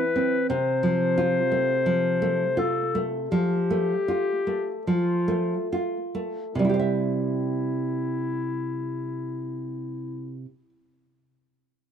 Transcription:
0, 0, Header, 1, 3, 480
1, 0, Start_track
1, 0, Key_signature, 0, "major"
1, 0, Tempo, 1354402
1, 180, Time_signature, 4, 2, 24, 8
1, 663, Tempo, 1449275
1, 1143, Tempo, 1542416
1, 1623, Tempo, 1675978
1, 2103, Tempo, 1604278
1, 3063, Tempo, 1570681
1, 3727, End_track
2, 0, Start_track
2, 0, Title_t, "Clarinet"
2, 0, Program_c, 0, 71
2, 0, Note_on_c, 0, 71, 54
2, 173, Note_off_c, 0, 71, 0
2, 175, Note_on_c, 0, 72, 69
2, 899, Note_on_c, 0, 69, 53
2, 904, Note_off_c, 0, 72, 0
2, 1057, Note_off_c, 0, 69, 0
2, 1138, Note_on_c, 0, 67, 63
2, 1608, Note_off_c, 0, 67, 0
2, 1625, Note_on_c, 0, 65, 48
2, 1860, Note_off_c, 0, 65, 0
2, 2104, Note_on_c, 0, 64, 39
2, 3274, Note_off_c, 0, 64, 0
2, 3727, End_track
3, 0, Start_track
3, 0, Title_t, "Nylon-string guitar"
3, 0, Program_c, 1, 24
3, 0, Note_on_c, 1, 64, 37
3, 56, Note_on_c, 1, 60, 36
3, 129, Note_off_c, 1, 64, 0
3, 176, Note_on_c, 1, 48, 44
3, 177, Note_off_c, 1, 60, 0
3, 294, Note_on_c, 1, 53, 36
3, 417, Note_on_c, 1, 65, 38
3, 489, Note_off_c, 1, 53, 0
3, 538, Note_on_c, 1, 57, 36
3, 613, Note_off_c, 1, 65, 0
3, 659, Note_on_c, 1, 53, 38
3, 732, Note_off_c, 1, 57, 0
3, 778, Note_on_c, 1, 57, 37
3, 850, Note_off_c, 1, 53, 0
3, 894, Note_on_c, 1, 65, 40
3, 971, Note_off_c, 1, 57, 0
3, 1020, Note_on_c, 1, 57, 38
3, 1091, Note_off_c, 1, 65, 0
3, 1128, Note_off_c, 1, 48, 0
3, 1142, Note_on_c, 1, 53, 39
3, 1212, Note_off_c, 1, 57, 0
3, 1263, Note_on_c, 1, 57, 36
3, 1330, Note_off_c, 1, 53, 0
3, 1381, Note_on_c, 1, 65, 35
3, 1452, Note_off_c, 1, 57, 0
3, 1501, Note_on_c, 1, 57, 35
3, 1574, Note_off_c, 1, 65, 0
3, 1626, Note_on_c, 1, 53, 36
3, 1694, Note_off_c, 1, 57, 0
3, 1742, Note_on_c, 1, 57, 35
3, 1816, Note_off_c, 1, 53, 0
3, 1870, Note_on_c, 1, 65, 34
3, 1939, Note_off_c, 1, 57, 0
3, 1991, Note_on_c, 1, 57, 29
3, 2060, Note_off_c, 1, 65, 0
3, 2105, Note_off_c, 1, 57, 0
3, 2107, Note_on_c, 1, 48, 32
3, 2119, Note_on_c, 1, 55, 28
3, 2135, Note_on_c, 1, 64, 26
3, 2150, Note_on_c, 1, 67, 27
3, 2162, Note_off_c, 1, 64, 0
3, 2163, Note_on_c, 1, 72, 28
3, 2178, Note_off_c, 1, 72, 0
3, 2180, Note_on_c, 1, 76, 28
3, 3278, Note_off_c, 1, 48, 0
3, 3290, Note_off_c, 1, 55, 0
3, 3321, Note_off_c, 1, 67, 0
3, 3352, Note_off_c, 1, 76, 0
3, 3727, End_track
0, 0, End_of_file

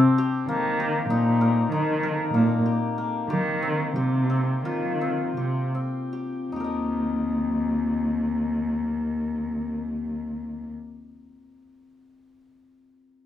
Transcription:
0, 0, Header, 1, 4, 480
1, 0, Start_track
1, 0, Key_signature, -3, "major"
1, 0, Tempo, 619195
1, 378, Time_signature, 9, 3, 24, 8
1, 2303, Tempo, 665188
1, 3263, Tempo, 704225
1, 3743, Tempo, 758534
1, 4703, Tempo, 802139
1, 8734, End_track
2, 0, Start_track
2, 0, Title_t, "Hammered dulcimer"
2, 0, Program_c, 0, 15
2, 0, Note_on_c, 0, 60, 67
2, 0, Note_on_c, 0, 67, 80
2, 0, Note_on_c, 0, 69, 90
2, 138, Note_off_c, 0, 67, 0
2, 141, Note_on_c, 0, 67, 75
2, 376, Note_on_c, 0, 58, 67
2, 423, Note_off_c, 0, 69, 0
2, 616, Note_off_c, 0, 67, 0
2, 619, Note_on_c, 0, 67, 65
2, 855, Note_on_c, 0, 63, 68
2, 1094, Note_on_c, 0, 70, 57
2, 1330, Note_off_c, 0, 63, 0
2, 1333, Note_on_c, 0, 63, 64
2, 1573, Note_off_c, 0, 70, 0
2, 1576, Note_on_c, 0, 70, 57
2, 1812, Note_off_c, 0, 58, 0
2, 1815, Note_on_c, 0, 58, 58
2, 2056, Note_off_c, 0, 67, 0
2, 2059, Note_on_c, 0, 67, 52
2, 2306, Note_off_c, 0, 58, 0
2, 2309, Note_on_c, 0, 58, 56
2, 2537, Note_off_c, 0, 67, 0
2, 2540, Note_on_c, 0, 67, 66
2, 2772, Note_off_c, 0, 60, 0
2, 2775, Note_on_c, 0, 60, 57
2, 3012, Note_off_c, 0, 67, 0
2, 3015, Note_on_c, 0, 67, 60
2, 3258, Note_off_c, 0, 60, 0
2, 3260, Note_on_c, 0, 60, 53
2, 3502, Note_on_c, 0, 65, 60
2, 3645, Note_off_c, 0, 70, 0
2, 3745, Note_off_c, 0, 60, 0
2, 3748, Note_on_c, 0, 60, 53
2, 3945, Note_off_c, 0, 63, 0
2, 3972, Note_off_c, 0, 67, 0
2, 3974, Note_on_c, 0, 67, 52
2, 4209, Note_off_c, 0, 60, 0
2, 4212, Note_on_c, 0, 60, 44
2, 4450, Note_off_c, 0, 67, 0
2, 4453, Note_on_c, 0, 67, 48
2, 4703, Note_on_c, 0, 63, 46
2, 4724, Note_off_c, 0, 67, 0
2, 4727, Note_on_c, 0, 67, 42
2, 4750, Note_on_c, 0, 70, 44
2, 4775, Note_on_c, 0, 75, 43
2, 5148, Note_off_c, 0, 58, 0
2, 5596, Note_off_c, 0, 65, 0
2, 6632, Note_off_c, 0, 60, 0
2, 7211, Note_off_c, 0, 63, 0
2, 7235, Note_off_c, 0, 67, 0
2, 7258, Note_off_c, 0, 70, 0
2, 7283, Note_off_c, 0, 75, 0
2, 8734, End_track
3, 0, Start_track
3, 0, Title_t, "French horn"
3, 0, Program_c, 1, 60
3, 0, Note_on_c, 1, 60, 104
3, 111, Note_off_c, 1, 60, 0
3, 8734, End_track
4, 0, Start_track
4, 0, Title_t, "Cello"
4, 0, Program_c, 2, 42
4, 378, Note_on_c, 2, 51, 83
4, 820, Note_off_c, 2, 51, 0
4, 850, Note_on_c, 2, 46, 80
4, 1295, Note_off_c, 2, 46, 0
4, 1330, Note_on_c, 2, 51, 81
4, 1780, Note_off_c, 2, 51, 0
4, 1814, Note_on_c, 2, 46, 72
4, 2033, Note_off_c, 2, 46, 0
4, 2540, Note_on_c, 2, 51, 79
4, 2989, Note_off_c, 2, 51, 0
4, 3022, Note_on_c, 2, 48, 72
4, 3475, Note_off_c, 2, 48, 0
4, 3504, Note_on_c, 2, 51, 67
4, 3950, Note_off_c, 2, 51, 0
4, 3976, Note_on_c, 2, 48, 65
4, 4189, Note_off_c, 2, 48, 0
4, 4703, Note_on_c, 2, 39, 56
4, 7211, Note_off_c, 2, 39, 0
4, 8734, End_track
0, 0, End_of_file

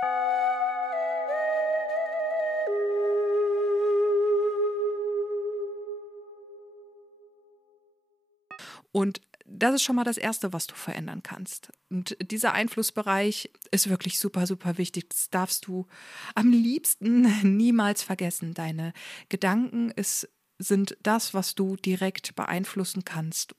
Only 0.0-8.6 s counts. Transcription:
0, 0, Header, 1, 3, 480
1, 0, Start_track
1, 0, Tempo, 500000
1, 8243, End_track
2, 0, Start_track
2, 0, Title_t, "Native American-style wooden flute"
2, 0, Program_c, 0, 77
2, 0, Note_on_c, 0, 78, 96
2, 799, Note_off_c, 0, 78, 0
2, 799, Note_on_c, 0, 78, 58
2, 890, Note_on_c, 0, 76, 83
2, 904, Note_off_c, 0, 78, 0
2, 1220, Note_off_c, 0, 76, 0
2, 1226, Note_on_c, 0, 75, 79
2, 1784, Note_off_c, 0, 75, 0
2, 1810, Note_on_c, 0, 75, 66
2, 1887, Note_on_c, 0, 76, 65
2, 1902, Note_off_c, 0, 75, 0
2, 1978, Note_on_c, 0, 75, 67
2, 1992, Note_off_c, 0, 76, 0
2, 2043, Note_on_c, 0, 76, 69
2, 2057, Note_off_c, 0, 75, 0
2, 2110, Note_on_c, 0, 75, 68
2, 2125, Note_off_c, 0, 76, 0
2, 2216, Note_on_c, 0, 76, 65
2, 2231, Note_off_c, 0, 75, 0
2, 2303, Note_on_c, 0, 75, 72
2, 2317, Note_off_c, 0, 76, 0
2, 2564, Note_on_c, 0, 68, 83
2, 2578, Note_off_c, 0, 75, 0
2, 5421, Note_off_c, 0, 68, 0
2, 8243, End_track
3, 0, Start_track
3, 0, Title_t, "Tubular bells"
3, 0, Program_c, 1, 14
3, 0, Note_on_c, 1, 73, 36
3, 24, Note_on_c, 1, 68, 49
3, 191, Note_off_c, 1, 73, 0
3, 7402, Note_off_c, 1, 68, 0
3, 8168, Note_on_c, 1, 75, 42
3, 8243, Note_off_c, 1, 75, 0
3, 8243, End_track
0, 0, End_of_file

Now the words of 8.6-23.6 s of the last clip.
Und das ist schon mal das Erste, was du verändern kannst. Und dieser Einflussbereich ist wirklich super, super wichtig. Das darfst du am liebsten niemals vergessen. Deine Gedanken ist sind das, was du direkt beeinflussen kannst.